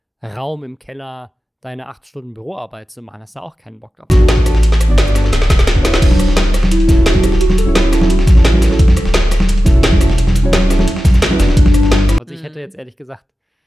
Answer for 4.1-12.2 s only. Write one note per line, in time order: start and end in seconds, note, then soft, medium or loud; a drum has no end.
4.10 4.91 A1 medium
4.10 4.18 D4 medium
4.10 4.42 F#4 loud
4.10 4.18 F#4 medium
4.10 4.19 A4 loud
4.10 kick loud
4.10 snare soft
4.10 closed hi-hat medium
4.10 shaker medium
4.19 4.43 B3 medium
4.19 4.44 D4 medium
4.19 4.44 F#4 medium
4.19 4.45 A4 medium
4.28 snare loud
4.28 closed hi-hat medium
4.37 kick medium
4.45 4.53 B3 medium
4.45 4.53 D4 medium
4.45 4.54 F#4 medium
4.45 4.54 A4 loud
4.45 cross-stick soft
4.45 closed hi-hat medium
4.45 shaker medium
4.55 snare medium
4.63 closed hi-hat medium
4.72 snare soft
4.80 cross-stick soft
4.80 closed hi-hat medium
4.80 shaker medium
4.88 5.31 G1 medium
4.88 5.13 B3 medium
4.88 5.13 D4 medium
4.88 5.13 F#4 medium
4.88 5.14 D5 medium
4.98 snare loud
4.98 closed hi-hat loud
5.07 shaker soft
5.14 5.22 B3 medium
5.14 5.22 D4 medium
5.14 5.23 F#4 medium
5.14 5.23 A4 medium
5.14 cross-stick soft
5.14 snare soft
5.14 closed hi-hat medium
5.14 shaker medium
5.23 5.30 B3 medium
5.23 5.31 D4 medium
5.23 5.31 F#4 medium
5.23 5.32 A4 medium
5.23 snare soft
5.33 5.83 D1 loud
5.33 snare medium
5.33 closed hi-hat medium
5.42 snare soft
5.42 snare medium
5.50 kick loud
5.50 snare medium
5.50 closed hi-hat medium
5.50 shaker medium
5.59 snare soft
5.59 snare medium
5.59 shaker soft
5.67 snare medium
5.67 snare loud
5.67 closed hi-hat loud
5.67 closed hi-hat medium
5.75 5.82 B3 medium
5.75 5.82 D4 medium
5.75 5.83 F#4 medium
5.75 5.83 B4 loud
5.75 kick medium
5.82 6.00 D1 medium
5.82 6.86 E4 medium
5.82 6.87 F#4 medium
5.82 6.85 C#5 loud
5.82 snare medium
5.82 snare loud
5.82 closed hi-hat medium
5.82 shaker medium
5.87 6.88 B4 loud
5.94 snare medium
5.94 snare loud
5.94 closed hi-hat medium
6.02 7.66 D1 loud
6.02 6.50 D4 medium
6.02 kick loud
6.02 closed hi-hat medium
6.02 closed hi-hat loud
6.02 crash medium
6.11 snare soft
6.11 high conga medium
6.19 cross-stick soft
6.19 closed hi-hat medium
6.19 shaker medium
6.28 snare soft
6.37 snare loud
6.37 closed hi-hat medium
6.37 high conga medium
6.54 cross-stick soft
6.54 snare medium
6.54 closed hi-hat medium
6.54 shaker medium
6.63 snare medium
6.63 high conga medium
6.71 7.08 E4 loud
6.71 closed hi-hat medium
6.71 closed hi-hat loud
6.80 closed hi-hat soft
6.87 6.95 C#4 medium
6.87 6.95 E4 medium
6.87 6.96 F#4 medium
6.87 6.96 A4 medium
6.87 kick loud
6.87 snare soft
6.87 closed hi-hat medium
6.87 high conga medium
6.87 shaker medium
6.96 7.21 C#4 medium
6.96 7.21 E4 medium
6.96 7.22 F#4 medium
6.96 7.22 A4 medium
7.06 7.25 F#4 loud
7.06 snare loud
7.06 closed hi-hat medium
7.06 closed hi-hat loud
7.15 kick medium
7.15 high conga medium
7.22 7.30 C#4 medium
7.22 7.30 E4 medium
7.22 7.31 F#4 medium
7.22 7.40 G4 loud
7.22 7.31 A4 medium
7.22 cross-stick soft
7.22 closed hi-hat medium
7.22 shaker medium
7.32 snare medium
7.41 7.57 F#4 loud
7.41 closed hi-hat medium
7.50 snare soft
7.50 high conga medium
7.58 7.77 A4 loud
7.58 closed hi-hat medium
7.58 shaker medium
7.66 8.26 D1 medium
7.66 7.90 C#4 medium
7.66 7.90 E4 medium
7.66 7.91 F#4 medium
7.66 7.91 C#5 medium
7.75 8.11 E4 loud
7.75 snare loud
7.75 closed hi-hat medium
7.75 high conga medium
7.91 7.99 C#4 medium
7.91 8.00 E4 medium
7.91 8.00 F#4 medium
7.91 8.01 A4 medium
7.91 cross-stick soft
7.91 snare soft
7.91 closed hi-hat medium
7.91 shaker medium
8.00 8.08 C#4 medium
8.00 8.08 E4 medium
8.00 8.09 F#4 medium
8.00 8.09 A4 medium
8.00 snare soft
8.00 high conga loud
8.10 8.63 F#4 loud
8.10 closed hi-hat medium
8.19 snare soft
8.27 8.70 A1 loud
8.27 kick loud
8.27 snare medium
8.27 closed hi-hat medium
8.27 high conga medium
8.27 shaker medium
8.35 8.42 C#4 medium
8.35 8.43 E4 medium
8.35 8.43 F#4 medium
8.35 8.43 A4 medium
8.35 snare soft
8.43 8.68 C#4 medium
8.43 8.69 E4 medium
8.43 8.69 F#4 medium
8.43 8.70 B4 loud
8.43 snare loud
8.43 closed hi-hat medium
8.43 closed hi-hat loud
8.54 high conga medium
8.62 9.31 A4 loud
8.62 snare medium
8.62 closed hi-hat medium
8.62 shaker medium
8.69 8.77 C#4 medium
8.69 8.78 E4 medium
8.69 8.78 F#4 medium
8.69 8.78 A4 loud
8.69 snare soft
8.79 kick loud
8.79 closed hi-hat loud
8.79 closed hi-hat medium
8.88 snare medium
8.88 high conga loud
8.97 cross-stick soft
8.97 closed hi-hat medium
8.97 shaker medium
9.05 9.65 D1 medium
9.05 snare soft
9.14 snare loud
9.14 closed hi-hat medium
9.14 closed hi-hat loud
9.14 high conga medium
9.31 cross-stick soft
9.31 snare medium
9.31 closed hi-hat medium
9.31 shaker medium
9.40 snare medium
9.40 high conga medium
9.49 closed hi-hat medium
9.58 closed hi-hat soft
9.65 10.46 E1 medium
9.65 9.72 C#4 medium
9.65 9.73 E4 medium
9.65 9.73 F#4 medium
9.65 9.73 A4 loud
9.65 kick loud
9.65 snare soft
9.65 closed hi-hat medium
9.65 high conga medium
9.65 shaker medium
9.73 9.98 C#4 medium
9.73 9.98 E4 medium
9.73 9.99 F#4 medium
9.73 9.99 A4 loud
9.83 snare loud
9.83 closed hi-hat medium
9.92 kick medium
9.92 high conga medium
9.99 10.07 C#4 medium
9.99 10.08 E4 medium
9.99 10.08 F#4 medium
9.99 10.09 A4 medium
9.99 cross-stick soft
9.99 closed hi-hat medium
9.99 shaker medium
10.10 snare medium
10.18 closed hi-hat medium
10.27 snare soft
10.27 high conga medium
10.36 closed hi-hat medium
10.36 shaker medium
10.43 10.86 D1 medium
10.43 10.67 C#4 medium
10.43 10.68 E4 medium
10.43 10.68 F#4 medium
10.43 10.69 C#5 medium
10.52 snare loud
10.52 closed hi-hat medium
10.52 high conga medium
10.69 10.76 C#4 medium
10.69 10.77 E4 medium
10.69 10.78 F#4 medium
10.69 10.78 A4 medium
10.69 cross-stick soft
10.69 snare soft
10.69 closed hi-hat medium
10.69 shaker medium
10.78 10.85 C#4 medium
10.78 10.86 E4 medium
10.78 10.86 F#4 medium
10.78 10.87 A4 medium
10.78 snare soft
10.78 high conga loud
10.88 closed hi-hat medium
10.96 snare soft
11.05 kick loud
11.05 snare medium
11.05 closed hi-hat medium
11.05 high conga medium
11.05 shaker medium
11.14 snare soft
11.14 shaker soft
11.22 snare loud
11.22 closed hi-hat medium
11.30 11.37 C#4 medium
11.30 11.37 E4 medium
11.30 11.38 F#4 medium
11.30 11.38 B4 medium
11.30 high conga medium
11.37 11.48 F#1 medium
11.37 12.18 B3 loud
11.37 12.18 D4 medium
11.37 12.18 F#4 medium
11.37 snare medium
11.37 closed hi-hat medium
11.37 shaker medium
11.42 12.18 B4 loud
11.48 11.56 D1 loud
11.48 snare soft
11.57 12.18 G1 loud
11.57 12.05 D4 loud
11.57 kick loud
11.57 closed hi-hat medium
11.65 snare soft
11.65 high conga medium
11.74 cross-stick soft
11.74 closed hi-hat medium
11.74 shaker medium
11.83 snare soft
11.91 snare loud
11.91 closed hi-hat medium
11.91 high conga medium
12.09 12.18 E4 loud
12.09 cross-stick soft
12.09 snare soft
12.09 closed hi-hat medium
12.09 shaker medium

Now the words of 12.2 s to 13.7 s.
Also ich hätte Mhm. jetzt ehrlich gesagt,